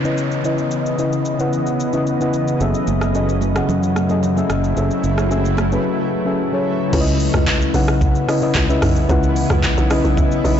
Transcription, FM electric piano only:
Already playing: C#3 C#4 E4 B4 C#5 D#5
0.04 C#3 C#4 E4 B4 D#5
0.44 C#3 C#4 E4 B4 D#5
0.98 C#3 C#4 E4 B4 D#5
1.39 C#3 C#4 E4 B4 F#5
1.93 C#3 C#4 E4 B4 D#5
2.20 C#3 C#4 E4 B4 F#5
2.60 F#3 C#4 G#4 A4 E5
3.14 F#3 C#4 G#4 A4 D#5
3.55 F#3 C#4 G#4 A4 F#5
4.09 F#3 C#4 G#4 A4 D#5
4.36 F#3 C#4 G#4 A4 E5
4.76 F#3 C#4 G#4 A4 E5
5.30 F#3 C#4 G#4 A4 E5
5.71 F#3 C#4 G#4 A4 B4
6.25 F#3 C#4 G#4 A4 E5
6.52 F#3 C#4 G#4 A4 C#5
6.92 C#3 C#4 E4 B4 C#5
7.01 D#5
7.74 C#3 C#4 E4 B4 F#5
8.27 C#3 C#4 E4 B4 D#5
8.41 C#3 C#4 E4 B4 D#5
8.68 C#3 C#4 E4 B4 E5
9.09 C#3 C#4 E4 B4 F#5
9.90 C#3 C#4 E4 B4 D#5
10.18 E5
10.44 C#3 C#4 E4 B4 D#5

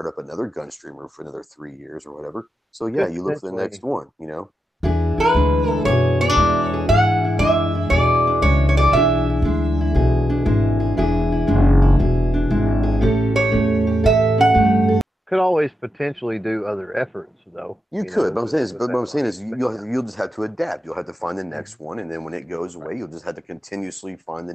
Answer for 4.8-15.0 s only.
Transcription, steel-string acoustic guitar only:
4.84 E3 D4 E4 G#4
5.18 E4
5.35 G#3 D4
5.68 E4
5.87 B2 G#4
6.22 B3
6.29 D4
6.37 G#3 E4
6.73 G#4
6.89 E3 D4 E4 G#4
7.25 E4
7.40 G#3 D4
7.75 E4
7.92 B2 G#4
8.27 D4
8.43 G#3 E4
8.79 G#4
8.95 E3 D4 E4 G#4
9.30 E4
9.45 G#3 D4
9.81 E4
9.95 B2 G#4
10.30 D4
10.45 G#3 E4
10.80 G#4
10.97 E3 D4 E4 G#4
11.32 E4
11.47 G#3 D4
11.82 E4
11.99 B2 G#4
12.34 D4
12.51 G#3 E4
12.83 G#4
13.01 A2 C#4 G4 A4
13.35 G4
13.51 A3 C#4
13.87 G4
14.03 E3 A4
14.38 C#4
14.54 A3 G4
14.88 A4

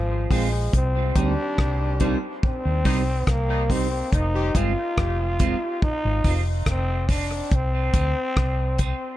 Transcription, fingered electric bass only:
Already playing: G#1
0.31 A#1
0.74 C2
1.16 D2
1.59 C2
2.65 D#2
2.86 C2
3.28 C2
4.13 F1
4.55 G1
4.98 F1
6.05 G#1
6.25 F1
6.67 F1
7.52 C2
7.94 D2
8.37 C2

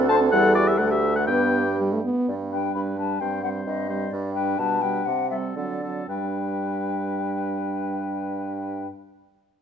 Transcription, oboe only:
0.09 A5
0.32 F#5
0.55 D5
0.67 E5
0.78 F#5
0.91 E5
1.16 F#5
1.27 G5
2.52 B4
2.99 B4
3.21 C5
3.44 C5
3.89 C5
4.36 B4
4.59 B4
4.83 B4
5.31 A4
5.56 A4
5.83 A4
6.09 B4

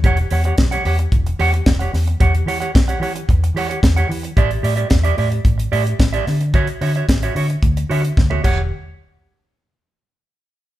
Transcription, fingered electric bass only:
0.04 E1
0.31 E2
0.58 B1
0.85 E2
1.12 E1
1.40 E2
1.66 E1
1.94 E2
2.21 E2
2.46 E3
2.75 B1
3.00 E3
3.29 E2
3.55 E3
3.83 E2
4.09 E3
4.37 A1
4.63 A2
4.91 E2
5.18 A2
5.45 A1
5.72 A2
6.00 A1
6.27 D3
6.81 D3
7.09 A1
7.35 D3
7.63 D2
7.90 D3
8.17 D2
8.44 E1

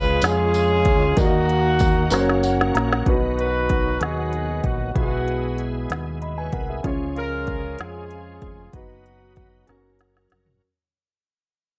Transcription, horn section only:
Already playing: F4 G#4 B4
0.24 C#4 F4 G#4
1.18 A#3 D#4 F#4
3.38 D#4 F#4 B4
4.00 B3 D#4 G#4
4.64 F#4
4.97 B3 F#4
7.16 C#4 F4 A#4
7.80 C#4 F4 G#4
8.74 B3 D#4 F#4

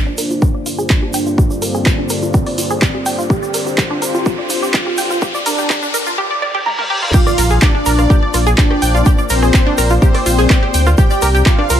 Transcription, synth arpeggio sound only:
0.07 D4
0.18 A#4
0.31 F4
0.42 G4
0.55 D5
0.66 F4
0.79 G#4
0.90 G4
1.03 G4
1.14 G5
1.27 F4
1.38 G4
1.51 D5
1.62 A#4
1.75 G#4
1.86 G4
1.99 D4
2.10 A#4
2.23 F4
2.34 G4
2.47 D5
2.58 F4
2.71 G#4
2.82 G4
2.95 G4
3.06 G5
3.19 F4
3.30 G4
3.43 D5
3.54 A#4
3.66 G4
3.78 G4
3.91 D4
4.02 A#4
4.15 F4
4.26 G4
4.39 D5
4.50 F4
4.63 G4
4.74 G4
4.87 G4
4.98 G5
5.11 F4
5.22 G4
5.35 D5
5.46 A#4
5.59 G4
5.70 G4
5.83 D4
5.94 A#4
6.07 F4
6.18 G4
6.31 D5
6.42 D5
6.55 G4
6.66 A#5
6.79 A#4
6.90 G4
7.03 F4
7.14 G4 G5
7.27 D5 D6
7.38 A#4 A#5
7.51 G#4 G#5
7.62 G4 G5
7.75 D4 D5
7.86 A#4 A#5
7.99 F4 F5
8.10 G4 G5
8.23 D5 D6
8.34 F4 F5
8.47 G#4 G#5
8.58 G4 G5
8.71 G4 G5
8.82 G5 G6
8.95 F4 F5
9.06 G4 G5
9.19 D5 D6
9.30 A#4 A#5
9.43 G#4 G#5
9.54 G4 G5
9.67 D4 D5
9.78 A#4 A#5
9.90 F4 F5
10.02 G4 G5
10.15 D5 D6
10.26 F4 F5
10.39 G#4 G#5
10.50 G4 G5
10.63 G4 G5
10.74 G5 G6
10.87 F4 F5
10.98 G4 G5
11.11 D5 D6
11.22 A#4 A#5
11.35 G4 G5
11.46 G4 G5
11.59 D4 D5
11.70 A#4 A#5

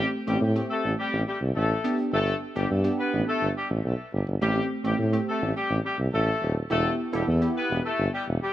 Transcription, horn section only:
0.27 G3 G4
0.70 A3 A4
0.98 G3 G4
1.27 G3 G4
1.55 A3 A4
2.13 A3 A4
2.56 G3 G4
2.98 B3 B4
3.27 A3 A4
3.56 G3 G4
4.42 G3 G4
4.84 G3 G4
5.27 A3 A4
5.56 G3 G4
5.84 G3 G4
6.13 A3 A4
6.70 A3 A4
7.13 G3 G4
7.56 B3 B4
7.84 A3 A4
8.13 G3 G4
8.42 G3 G4

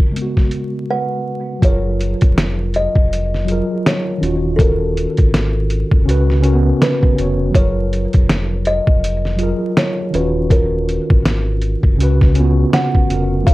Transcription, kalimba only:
Already playing: A#4
0.90 B4 F#5
1.65 C#5
2.76 D#5
3.87 C#5
4.56 A4
4.61 A#4
6.83 B4
7.55 C#5
8.67 D#5
9.78 C#5
10.15 B4
10.52 A#4
12.74 F#5
13.47 F5

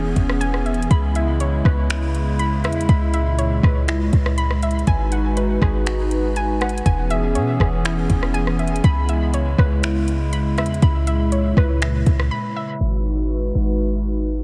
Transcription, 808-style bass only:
Already playing: E1
0.16 E1
0.91 C#2
1.65 C#2
2.64 E2
2.89 C#2
3.63 C#2
4.13 C#2
4.87 G#1
5.62 G#1
6.86 E1
7.35 B2
7.60 E1
8.10 E1
8.84 C#2
9.58 C#2
10.58 E2
10.82 C#2
11.57 C#2
12.07 C#2
12.81 G#1
13.55 G#1

